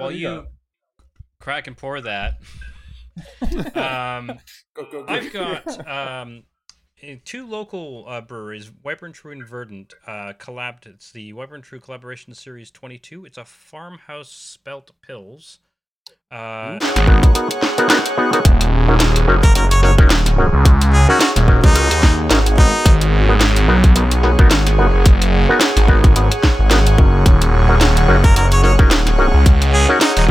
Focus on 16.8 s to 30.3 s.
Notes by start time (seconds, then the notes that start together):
Already playing: G#4 C#5 F#5
16.80 snare, closed hi-hat
16.96 G#1, snare, closed hi-hat
17.07 B3 D#4 F#4 A#4, kick
17.23 kick, closed hi-hat
17.35 B3 D#4 F#4 A#4, closed hi-hat
17.51 closed hi-hat
17.63 snare
17.78 B3 D#4 F#4 A#4, closed hi-hat
17.90 B3 D#4 F#4 A#4, snare, closed hi-hat
18.06 closed hi-hat
18.18 B3 D#4 F#4 G#4
18.33 B3 D#4 F#4 A#4, closed hi-hat
18.45 D#1 G#4, kick, closed hi-hat
18.61 C#5, closed hi-hat
18.75 F#5
18.88 C#4 D#4 F#4 A#4
19.00 snare, closed hi-hat
19.16 closed hi-hat
19.28 F#1 C#4 D#4 F#4 A#4
19.43 A#4, kick, closed hi-hat
19.55 F#1 C#4 D#4 F#4 A#4, closed hi-hat
19.71 C#5, closed hi-hat
19.83 C#4 D#4 F#4 A#4 C#5, snare
19.98 C#4 D#4 F#4 A#4, kick
20.10 snare, closed hi-hat
20.26 snare, closed hi-hat
20.38 C#4 D#4 F#4 A#4
20.53 C#2
20.65 kick, closed hi-hat
20.81 closed hi-hat
20.93 G#4
21.09 C#4 D#4 F#4 A#4
21.21 F#4, snare, closed hi-hat
21.36 D#1, snare, closed hi-hat
21.48 C#4 D#4 F#4 A#4, kick
21.64 C#2 D#4, kick, closed hi-hat
21.75 C#4 D#4 F#4 A#4, closed hi-hat
21.91 D#2, closed hi-hat
22.03 kick, snare
22.30 G#1 C#4 D#4 F#4 A#4, snare, closed hi-hat
22.46 closed hi-hat
22.58 B3 D#4 F#4 A#4, kick
22.85 G#1, kick, closed hi-hat
23.01 closed hi-hat
23.29 B3 D#4 F#4 A#4
23.41 snare, closed hi-hat
23.56 closed hi-hat
23.68 B1 B3 D#4 F#4 A#4
23.84 kick, closed hi-hat
23.95 B1 B3 D#4 F#4 A#4, closed hi-hat
24.11 closed hi-hat
24.23 B3 D#4 F#4 A#4, snare
24.39 G#1 B3 D#4 F#4 A#4, kick
24.51 snare, closed hi-hat
24.67 snare, closed hi-hat
24.76 G1 B3 D#4 F#4 A#4
24.94 F#1
25.06 kick, closed hi-hat
25.22 closed hi-hat
25.49 B3 D#4 F#4 A#4
25.61 snare, closed hi-hat
25.76 G#1, snare, closed hi-hat
25.88 B3 D#4 F#4 A#4, kick
26.04 G#1, kick, closed hi-hat
26.16 B3 D#4 F#4 A#4, closed hi-hat
26.32 closed hi-hat
26.43 kick, snare
26.59 G#1
26.71 B3 D#4 F#4 A#4, snare, closed hi-hat
26.87 closed hi-hat
26.98 F#1 C#4 D#4 F#4 A#4, kick
27.26 D#1, kick, closed hi-hat
27.42 closed hi-hat
27.69 C#4 D#4 F#4 A#4
27.81 snare, closed hi-hat
27.97 closed hi-hat
28.08 F#1 C#4 D#4 F#4 A#4
28.24 A#4, kick, closed hi-hat
28.36 F#1 C#4 D#4 F#4 A#4, closed hi-hat
28.52 C#5, closed hi-hat
28.63 C#4 D#4 F#4 A#4 C#5, snare
28.79 C#4 D#4 F#4 A#4, kick
28.91 snare, closed hi-hat
29.07 snare, closed hi-hat
29.18 C#4 D#4 F#4 A#4
29.34 C#2
29.46 kick, closed hi-hat
29.62 closed hi-hat
29.74 G#4
29.89 C#4 D#4 F#4 A#4
30.01 D#4, snare, closed hi-hat
30.17 D#1 D#4, closed hi-hat